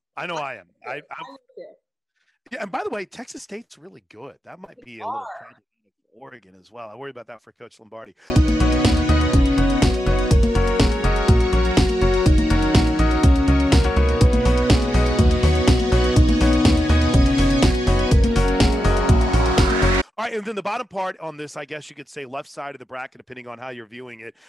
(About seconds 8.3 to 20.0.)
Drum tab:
HH |xxxxxxxxxxxxxxxx|xxxxxxxxxxxxxxxx|xxxxxxxxxxxxxxxx|xxoxxxoxxxoxxxox|
SD |----o-------o---|----o-------o---|----o-------o---|----o-------o---|
CG |-o--o-----------|-o--o---o----o--|-o--o-----------|-o--o---o----o--|
BD |o---o---o---o---|o---o---o---o---|o---o---o---o---|o---o---o---o---|

HH |xxoxxxoxxxoxxxox|xxoxxxoxxxoxxxox|
SD |----o-------o---|----o-------o---|
CG |-o--o-----------|-o--o---o----o--|
BD |o---o---o---o---|o---o---o---o---|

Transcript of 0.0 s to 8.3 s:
I know I am. I, I, yeah, and by the way, Texas State's really good. That might be a little Oregon as well. I worry about that for Coach Lombardi.